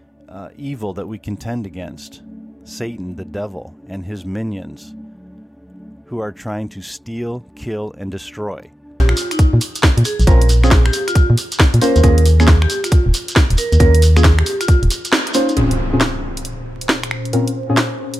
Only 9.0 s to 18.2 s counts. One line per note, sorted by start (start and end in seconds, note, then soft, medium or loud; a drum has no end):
9.00 9.14 A#1 loud
9.09 9.18 F4 medium
9.09 finger snap medium
9.17 open hi-hat medium
9.17 shekere medium
9.31 9.48 D#4 medium
9.31 finger snap soft
9.31 closed hi-hat medium
9.31 shekere soft
9.39 kick loud
9.39 closed hi-hat medium
9.39 shekere soft
9.53 9.59 A#2 medium
9.61 open hi-hat loud
9.61 shekere medium
9.75 closed hi-hat medium
9.75 shekere medium
9.83 kick loud
9.83 snare loud
9.97 10.03 A#2 medium
9.97 closed hi-hat medium
10.05 10.20 G#4 medium
10.05 open hi-hat medium
10.05 shekere medium
10.19 10.25 A#1 medium
10.19 closed hi-hat soft
10.19 shekere soft
10.27 10.90 A#1 loud
10.27 10.39 C4 medium
10.27 10.39 C#4 medium
10.27 10.39 F4 medium
10.27 10.46 A#4 loud
10.27 10.39 A#4 loud
10.27 kick loud
10.27 closed hi-hat medium
10.27 shekere soft
10.42 closed hi-hat medium
10.49 open hi-hat loud
10.49 shekere medium
10.63 10.70 C4 medium
10.63 10.70 C#4 medium
10.63 10.70 F4 medium
10.63 10.72 G#4 medium
10.63 10.70 G#4 loud
10.63 finger snap soft
10.63 shekere soft
10.71 kick loud
10.71 snare loud
10.86 10.94 G4 medium
10.86 finger snap medium
10.93 open hi-hat medium
10.93 shekere medium
11.08 11.24 F4 medium
11.08 finger snap soft
11.08 closed hi-hat medium
11.08 shekere medium
11.15 kick loud
11.15 closed hi-hat medium
11.15 shekere soft
11.30 11.35 A#2 loud
11.37 open hi-hat loud
11.37 shekere medium
11.52 closed hi-hat medium
11.52 shekere medium
11.59 kick loud
11.59 snare loud
11.74 11.80 A#2 medium
11.74 closed hi-hat medium
11.81 11.98 A#3 medium
11.81 11.98 C#4 medium
11.81 11.98 F4 medium
11.81 11.96 A#4 medium
11.81 11.98 C5 loud
11.81 open hi-hat medium
11.81 shekere loud
11.96 12.02 D#2 medium
11.96 closed hi-hat soft
11.96 shekere soft
12.03 12.66 D#2 loud
12.03 12.16 A#3 loud
12.03 12.16 C#4 medium
12.03 12.16 F4 medium
12.03 12.16 G#4 loud
12.03 12.23 A#4 loud
12.03 kick loud
12.03 closed hi-hat medium
12.03 shekere soft
12.18 closed hi-hat medium
12.26 open hi-hat loud
12.26 shekere medium
12.40 12.46 A#3 medium
12.40 12.46 C#4 medium
12.40 12.46 F4 medium
12.40 12.49 G#4 medium
12.40 12.46 G#4 loud
12.40 finger snap medium
12.40 shekere soft
12.48 kick loud
12.48 snare loud
12.62 12.71 G4 medium
12.62 finger snap medium
12.70 open hi-hat medium
12.70 shekere medium
12.84 13.00 F4 medium
12.84 finger snap soft
12.84 closed hi-hat medium
12.84 shekere medium
12.91 kick loud
12.91 closed hi-hat medium
12.91 shekere soft
13.06 13.12 D#1 loud
13.14 open hi-hat loud
13.14 shekere medium
13.28 closed hi-hat medium
13.28 shekere soft
13.36 kick loud
13.36 snare loud
13.50 13.56 D#1 medium
13.50 closed hi-hat medium
13.58 13.73 A#4 medium
13.58 open hi-hat medium
13.58 shekere medium
13.72 13.78 D#2 medium
13.72 closed hi-hat soft
13.72 shekere soft
13.80 14.43 D#2 loud
13.80 13.92 A#3 loud
13.80 13.92 C#4 medium
13.80 13.92 F4 medium
13.80 13.99 A#4 loud
13.80 13.92 A#4 loud
13.80 kick loud
13.80 closed hi-hat medium
13.80 shekere soft
13.95 closed hi-hat medium
14.02 open hi-hat loud
14.02 shekere medium
14.17 14.23 A#3 medium
14.17 14.23 C#4 medium
14.17 14.23 F4 medium
14.17 14.23 G#4 loud
14.17 14.25 G#4 medium
14.17 finger snap medium
14.17 shekere medium
14.24 kick loud
14.24 snare loud
14.24 shekere soft
14.39 14.47 G4 medium
14.39 finger snap medium
14.46 open hi-hat loud
14.46 shekere medium
14.61 14.77 F4 loud
14.61 finger snap soft
14.61 closed hi-hat medium
14.61 shekere medium
14.68 kick loud
14.68 closed hi-hat medium
14.68 shekere soft
14.83 14.88 D#1 loud
14.83 closed hi-hat soft
14.90 open hi-hat loud
14.90 shekere medium
15.05 closed hi-hat medium
15.05 shekere medium
15.13 snare loud
15.13 shekere soft
15.27 closed hi-hat medium
15.34 15.51 A#3 medium
15.34 15.51 C#4 medium
15.34 15.49 D#4 medium
15.34 15.51 F4 medium
15.34 15.51 C5 loud
15.34 open hi-hat loud
15.34 shekere medium
15.49 closed hi-hat soft
15.49 shekere soft
15.57 15.69 A#2 medium
15.57 18.19 A#2 medium
15.57 15.69 C4 medium
15.57 15.69 C#4 medium
15.57 18.19 C#4 medium
15.57 15.69 F4 medium
15.57 18.19 F4 medium
15.57 18.19 G#4 medium
15.57 15.69 G#4 loud
15.57 18.19 C5 medium
15.57 closed hi-hat medium
15.57 impact medium
15.71 closed hi-hat medium
15.93 15.99 A#2 medium
15.93 15.99 C4 medium
15.93 15.99 C#4 medium
15.93 15.99 F4 medium
15.93 15.99 G#4 loud
16.01 snare loud
16.37 closed hi-hat medium
16.45 closed hi-hat medium
16.81 closed hi-hat medium
16.89 snare loud
17.03 finger snap medium
17.03 closed hi-hat soft
17.11 finger snap medium
17.25 closed hi-hat soft
17.33 17.45 A#2 medium
17.33 17.45 C4 medium
17.33 17.45 C#4 medium
17.33 17.45 F4 medium
17.33 17.45 A#4 loud
17.33 closed hi-hat medium
17.48 closed hi-hat medium
17.69 17.76 A#2 medium
17.69 17.76 C4 medium
17.69 17.76 C#4 medium
17.69 17.76 F4 medium
17.69 17.76 G#4 medium
17.77 snare loud
18.14 closed hi-hat medium